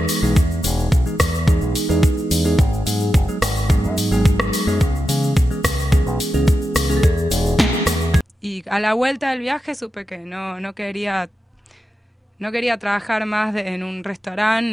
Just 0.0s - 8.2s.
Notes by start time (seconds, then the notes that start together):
Already playing: E3 G#3 B3 D#4 G#4
0.09 open hi-hat, shaker
0.22 B1 E3 G#3 B3 D#4 G#4, shaker
0.36 E2, kick, shaker
0.51 shaker
0.64 E1 E3 G#3 B3 D#4 G#4, open hi-hat, shaker
0.79 shaker
0.92 B1, kick, shaker
1.06 E3 G#3 B3 D#4 G#4, shaker
1.20 E2, kick, cross-stick, open hi-hat, shaker
1.34 shaker
1.47 E3 G#3 B3 D#4 G#4, kick, shaker
1.62 B1, shaker
1.75 open hi-hat, shaker
1.89 E2 E3 G#3 B3 D#4 G#4, shaker
2.03 kick, shaker
2.18 shaker
2.31 E2, open hi-hat, shaker
2.44 E3 G#3 B3 D#4 G#4, shaker
2.59 G#1, kick, shaker
2.73 shaker
2.86 G#2 F#3 G#3 B3 D#4 G#4, open hi-hat, shaker
3.00 shaker
3.14 F#1, kick, shaker
3.28 F#3 G#3 B3 D#4 G#4, shaker
3.42 G#1, cross-stick, open hi-hat, shaker
3.56 shaker
3.69 F#3 G#3 B3 D#4 G#4, kick, shaker
3.84 F#2, shaker
3.97 G#2, open hi-hat, shaker
4.11 G#1 F#3 G#3 B3 D#4 G#4, shaker
4.25 kick, shaker
4.40 cross-stick, shaker
4.53 open hi-hat, shaker
4.67 F#2 F#3 G#3 B3 D#4 G#4, shaker
4.81 C#2, kick, shaker
4.95 shaker
5.08 C#3 E3 G#3 B3 C#4 G#4, open hi-hat, shaker
5.23 shaker
5.36 B1, kick, shaker
5.50 E3 G#3 B3 C#4 G#4, shaker
5.64 C#2, kick, cross-stick, open hi-hat, shaker
5.79 shaker
5.92 E3 G#3 B3 C#4 G#4, kick, shaker
6.06 B1, shaker
6.20 open hi-hat, shaker
6.33 C#2 E3 G#3 B3 C#4 G#4, shaker
6.47 kick, shaker
6.62 shaker
6.75 C#2, cross-stick, open hi-hat, shaker
6.89 E3 G#3 B3 C#4 G#4, shaker
6.97 A4
7.03 E2 G#4, kick, shaker
7.18 shaker
7.30 E1 E3 G#3 B3 D#4 G#4, open hi-hat, shaker
7.46 shaker
7.59 kick, snare, shaker
7.72 E3 G#3 B3 D#4 G#4, shaker
7.86 E2, cross-stick, open hi-hat, shaker
8.00 shaker
8.13 E3 G#3 B3 D#4 G#4, kick, shaker